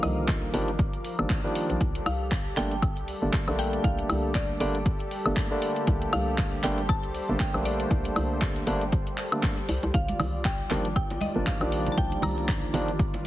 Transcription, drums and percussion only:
0.03 open hi-hat, high woodblock
0.28 kick, clap, closed hi-hat
0.54 open hi-hat
0.68 closed hi-hat
0.79 kick, closed hi-hat
0.93 closed hi-hat
1.05 open hi-hat
1.19 high woodblock
1.30 kick, clap, closed hi-hat
1.55 open hi-hat
1.70 closed hi-hat
1.81 kick, closed hi-hat
1.95 closed hi-hat
2.06 open hi-hat, high woodblock
2.31 kick, clap, closed hi-hat
2.57 clap, open hi-hat
2.71 closed hi-hat
2.82 kick, closed hi-hat, high woodblock
2.97 closed hi-hat
3.08 open hi-hat
3.33 kick, clap, closed hi-hat
3.48 high woodblock
3.59 open hi-hat
3.73 closed hi-hat
3.84 kick, closed hi-hat
3.99 closed hi-hat
4.10 open hi-hat, high woodblock
4.35 kick, clap, closed hi-hat
4.60 open hi-hat
4.75 closed hi-hat
4.86 kick, closed hi-hat
5.00 closed hi-hat
5.11 open hi-hat
5.26 high woodblock
5.36 kick, clap, closed hi-hat
5.62 open hi-hat
5.76 closed hi-hat
5.87 kick, closed hi-hat
6.02 closed hi-hat
6.13 open hi-hat, high woodblock
6.38 kick, clap, closed hi-hat
6.64 clap, open hi-hat
6.78 closed hi-hat
6.89 kick, closed hi-hat, high woodblock
7.03 closed hi-hat
7.14 open hi-hat
7.40 kick, clap, closed hi-hat
7.54 high woodblock
7.65 open hi-hat
7.80 closed hi-hat
7.91 kick, closed hi-hat
8.05 closed hi-hat
8.16 open hi-hat, high woodblock
8.42 kick, clap, closed hi-hat
8.56 closed hi-hat
8.67 open hi-hat
8.81 closed hi-hat
8.92 kick, closed hi-hat
9.07 closed hi-hat
9.18 clap, open hi-hat
9.32 closed hi-hat, high woodblock
9.43 kick, clap, closed hi-hat
9.58 closed hi-hat
9.69 open hi-hat
9.83 closed hi-hat
9.94 kick, closed hi-hat
10.09 closed hi-hat, high conga
10.20 open hi-hat, high conga, low conga, high woodblock
10.45 kick, clap, closed hi-hat
10.70 clap, open hi-hat, low conga
10.85 closed hi-hat
10.96 kick, closed hi-hat, high woodblock
11.10 closed hi-hat, high bongo
11.21 open hi-hat, high bongo, high conga
11.47 kick, clap, closed hi-hat
11.61 high bongo, high woodblock
11.72 open hi-hat
11.87 closed hi-hat, low conga
11.98 kick, closed hi-hat
12.12 closed hi-hat
12.22 open hi-hat, high conga, low conga, high woodblock
12.38 high bongo
12.48 kick, clap, closed hi-hat
12.74 open hi-hat, low conga
12.88 closed hi-hat
12.99 kick, closed hi-hat
13.14 closed hi-hat, high bongo

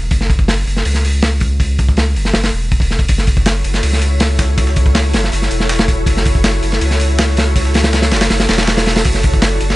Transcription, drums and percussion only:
0.11 kick, open hi-hat
0.21 snare
0.30 kick, open hi-hat
0.39 kick
0.48 snare, open hi-hat
0.67 open hi-hat
0.77 snare
0.85 open hi-hat
0.94 snare
1.05 open hi-hat
1.22 snare, open hi-hat
1.40 kick, open hi-hat
1.60 kick, open hi-hat
1.78 kick, open hi-hat
1.89 kick
1.97 snare, open hi-hat
2.16 open hi-hat
2.25 snare
2.34 snare, open hi-hat
2.43 snare, open hi-hat
2.71 kick, open hi-hat
2.80 kick, open hi-hat
2.91 snare
2.99 kick, open hi-hat
3.08 kick, closed hi-hat, open hi-hat
3.18 snare
3.27 kick, closed hi-hat, open hi-hat
3.37 kick
3.46 snare, closed hi-hat, open hi-hat
3.64 closed hi-hat, open hi-hat
3.74 snare
3.83 closed hi-hat, open hi-hat
3.93 snare
4.02 closed hi-hat, open hi-hat
4.20 snare, closed hi-hat, open hi-hat
4.39 kick, snare, closed hi-hat, open hi-hat
4.58 kick, closed hi-hat, open hi-hat
4.67 snare
4.76 kick, closed hi-hat, open hi-hat
4.86 kick
4.95 snare, closed hi-hat, open hi-hat
5.13 snare, closed hi-hat, open hi-hat
5.24 snare
5.32 closed hi-hat, open hi-hat
5.42 snare
5.51 closed hi-hat, open hi-hat
5.60 snare
5.69 snare, closed hi-hat, open hi-hat
5.79 snare
5.88 kick, closed hi-hat, open hi-hat
6.06 kick, closed hi-hat, open hi-hat
6.17 snare
6.25 kick, closed hi-hat, open hi-hat
6.35 kick
6.44 snare, closed hi-hat, open hi-hat
6.63 closed hi-hat, open hi-hat
6.72 snare
6.81 closed hi-hat, open hi-hat
6.91 snare
7.00 closed hi-hat, open hi-hat
7.19 snare, closed hi-hat, open hi-hat
7.28 snare
7.37 snare, closed hi-hat, open hi-hat
7.56 kick, closed hi-hat, open hi-hat
7.65 snare
7.74 snare, closed hi-hat, open hi-hat
7.84 snare, open hi-hat
7.93 snare, closed hi-hat, open hi-hat
8.02 snare, open hi-hat
8.11 snare, closed hi-hat, open hi-hat
8.16 snare, closed hi-hat
8.21 snare, closed hi-hat, open hi-hat
8.30 snare, closed hi-hat, open hi-hat
8.40 snare, open hi-hat
8.49 snare, closed hi-hat, open hi-hat
8.54 snare, closed hi-hat
8.58 snare, closed hi-hat, open hi-hat
8.63 snare, closed hi-hat
8.67 snare, closed hi-hat, open hi-hat
8.77 snare, open hi-hat
8.86 snare, closed hi-hat, open hi-hat
8.96 snare, open hi-hat
9.05 kick, closed hi-hat, open hi-hat
9.14 snare
9.23 kick, closed hi-hat, open hi-hat
9.34 kick
9.42 snare, closed hi-hat, open hi-hat
9.61 closed hi-hat, open hi-hat
9.70 snare

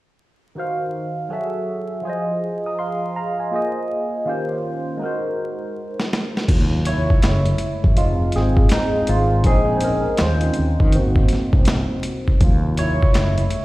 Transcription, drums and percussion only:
6.00 snare
6.13 snare
6.37 snare
6.48 kick, closed hi-hat, crash
6.85 closed hi-hat
7.10 kick
7.22 snare, clap, closed hi-hat
7.46 closed hi-hat
7.58 closed hi-hat
7.84 kick
7.97 closed hi-hat
8.32 closed hi-hat
8.36 snare
8.57 kick
8.69 snare, clap, closed hi-hat
9.07 closed hi-hat
9.44 kick, closed hi-hat
9.81 closed hi-hat
10.17 snare, clap, closed hi-hat
10.41 closed hi-hat
10.54 closed hi-hat
10.80 kick
10.92 closed hi-hat
11.16 kick
11.29 closed hi-hat
11.33 snare
11.53 kick
11.65 snare, clap, closed hi-hat
12.03 closed hi-hat
12.28 kick
12.41 kick, closed hi-hat
12.77 closed hi-hat
13.03 kick
13.14 snare, clap, closed hi-hat
13.38 closed hi-hat
13.51 closed hi-hat

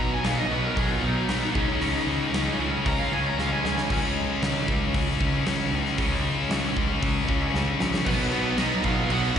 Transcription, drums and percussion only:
0.24 snare, open hi-hat
0.77 kick, open hi-hat
1.29 snare, open hi-hat
1.55 kick
1.81 open hi-hat
2.34 snare, open hi-hat
2.86 kick, open hi-hat
3.39 snare
3.65 snare
3.78 snare
3.90 kick, crash
4.42 snare, open hi-hat
4.68 kick, snare
4.94 kick, open hi-hat
5.21 kick
5.46 snare, open hi-hat
5.86 snare
5.98 kick, open hi-hat
6.51 snare, open hi-hat
6.77 kick
7.03 kick, open hi-hat
7.29 kick
7.55 snare
7.80 snare
7.94 snare
8.06 kick, crash
8.19 snare
8.32 crash
8.58 snare, crash
8.84 kick, crash
9.10 crash
9.24 snare

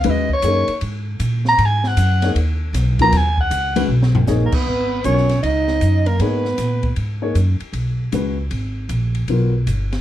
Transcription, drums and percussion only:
0.04 ride
0.29 kick
0.42 hi-hat pedal, ride
0.68 ride
0.81 ride
1.20 hi-hat pedal, ride
1.45 snare
1.58 ride
1.84 snare
1.97 hi-hat pedal, ride
2.22 snare, ride
2.36 ride
2.74 snare, hi-hat pedal, ride
2.99 kick, ride
3.12 snare, ride
3.37 kick
3.51 hi-hat pedal, ride
3.76 ride
4.03 snare
4.15 floor tom
4.27 snare, hi-hat pedal
4.52 kick, crash
5.04 hi-hat pedal, ride
5.17 snare
5.29 snare, ride
5.43 ride
5.68 snare
5.81 hi-hat pedal, ride
6.06 ride
6.20 ride
6.45 snare
6.58 snare, hi-hat pedal, ride
6.83 kick, ride
6.96 ride
7.35 hi-hat pedal, ride
7.60 ride
7.73 ride
8.12 hi-hat pedal, ride
8.51 ride
8.89 hi-hat pedal, ride
9.15 ride
9.28 ride
9.67 hi-hat pedal, ride
9.92 snare, ride

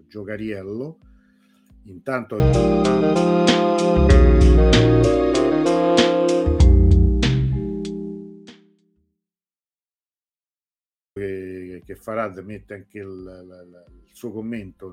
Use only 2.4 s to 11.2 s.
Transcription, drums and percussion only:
2.53 shaker, sleigh bells
2.84 closed hi-hat, sleigh bells
3.16 shaker, sleigh bells
3.47 snare, closed hi-hat, sleigh bells
3.78 closed hi-hat, shaker, sleigh bells
4.10 kick, closed hi-hat, sleigh bells
4.41 kick, closed hi-hat, shaker, sleigh bells
4.73 snare, closed hi-hat, sleigh bells
5.04 shaker, sleigh bells
5.34 closed hi-hat, sleigh bells
5.66 shaker, sleigh bells
5.97 snare, closed hi-hat, sleigh bells
6.28 closed hi-hat, shaker, sleigh bells
6.60 kick, closed hi-hat
6.91 kick, closed hi-hat
7.23 snare, closed hi-hat
7.85 closed hi-hat
8.47 snare, closed hi-hat
8.79 closed hi-hat

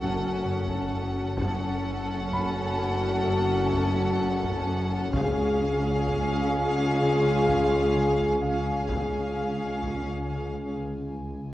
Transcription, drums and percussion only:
0.68 taiko
1.38 taiko
2.32 taiko
3.73 taiko
4.43 taiko
5.13 taiko
6.07 taiko
7.47 taiko
8.18 taiko
8.89 taiko
9.82 taiko

